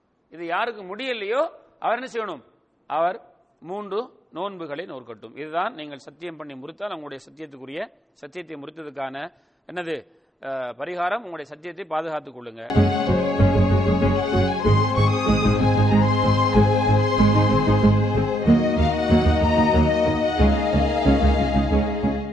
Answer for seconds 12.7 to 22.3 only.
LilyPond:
<<
  \new Staff \with { instrumentName = "Violin section" } { \time 12/8 \key aes \mixolydian \tempo 4. = 126 ges''4 c''8 des''2. ges''4 aes''8 | c'''4 des'''8 ees'''4. aes''4 bes''8 c'''4. | aes''4. c'''2~ c'''8 r2 | ees''4 f''8 ges''4. bes''4. ees''4 ges''8 |
f''1~ f''4. r8 | }
  \new Staff \with { instrumentName = "Violin section" } { \time 12/8 \key aes \mixolydian << { des''1. | c''1.~ | c''1. | ees''1.~ |
ees''1~ ees''4. r8 | } \\ { aes'1. | aes'1.~ | aes'1. | ges'1. |
aes'1~ aes'4. r8 | } >> }
  \new Staff \with { instrumentName = "French horn section" } { \time 12/8 \key aes \mixolydian << { des'1. | c'1.~ | c'1. | ees'1.~ |
ees'1~ ees'4. r8 | } \\ { aes1. | aes1.~ | aes1. | bes1.~ |
bes2. aes2~ aes8 r8 | } >> }
  \new Staff \with { instrumentName = "Viola section" } { \time 12/8 \key aes \mixolydian <aes des'>8 r8 <aes ges'>8 r8 <aes des'>8 <aes aes'>8 <aes ges'>8 <aes aes'>8 <aes des'>8 r8 <aes ges'>8 r8 | aes8 r8 <aes c'>8 r8 aes8 <aes ees'>8 <aes c'>8 <aes ees'>8 aes8 r8 <aes c'>8 r8 | aes8 r8 <aes c'>8 r8 aes8 <aes ees'>8 <aes c'>8 <aes ees'>8 aes8 r8 <aes c'>8 r8 | <ges bes>8 r8 bes8 r8 <ges bes>8 <bes ees'>8 bes8 <bes ees'>8 <ges bes>8 r8 bes8 r8 |
<aes des'>8 r8 des'8 r8 <aes des'>8 <des' ees'>8 des'8 <des' ees'>8 <aes des'>8 r8 des'8 r8 | }
  \new Staff \with { instrumentName = "Cello section" } { \clef bass \time 12/8 \key aes \mixolydian ges,8 r8 ges,8 r8 ges,8 ges,8 ges,8 ges,8 ges,8 r8 ges,8 r8 | aes,8 r8 aes,8 r8 aes,8 aes,8 aes,8 aes,8 aes,8 r8 aes,8 r8 | aes,8 r8 aes,8 r8 aes,8 aes,8 aes,8 aes,8 aes,8 r8 aes,8 r8 | ees,8 r8 ees,8 r8 ees,8 ees,8 ees,8 ees,8 ees,8 r8 ees,8 r8 |
des,8 r8 des,8 r8 des,8 des,8 des,8 des,8 des,8 r8 des,8 r8 | }
  \new Staff \with { instrumentName = "Double bass section" } { \clef bass \time 12/8 \key aes \mixolydian ges,,8 r8 ges,,8 r8 ges,,8 ges,,8 ges,,8 ges,,8 ges,,8 r8 ges,,8 r8 | aes,,8 r8 aes,,8 r8 aes,,8 aes,,8 aes,,8 aes,,8 aes,,8 r8 aes,,8 r8 | aes,,8 r8 aes,,8 r8 aes,,8 aes,,8 aes,,8 aes,,8 aes,,8 r8 aes,,8 r8 | ees,8 r8 ees,8 r8 ees,8 ees,8 ees,8 ees,8 ees,8 r8 ees,8 r8 |
des,8 r8 des,8 r8 des,8 des,8 des,8 des,8 des,8 r8 des,8 r8 | }
>>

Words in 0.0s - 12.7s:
இது யாருக்கு முடியலையோ அவர் என்ன செய்யணும்? அவர் மூன்று நோன்புகளை நோற்கட்டும். இதுதான் நீங்கள் சத்தியம் பண்ணி முறித்தால் உங்களுடைய சத்தியத்துக்குரிய சத்தியத்தை முறித்ததுக்கான என்னது? பரிகாரம். உங்களுடைய சத்தியத்தை பாதுகாத்துக் கொள்ளுங்க.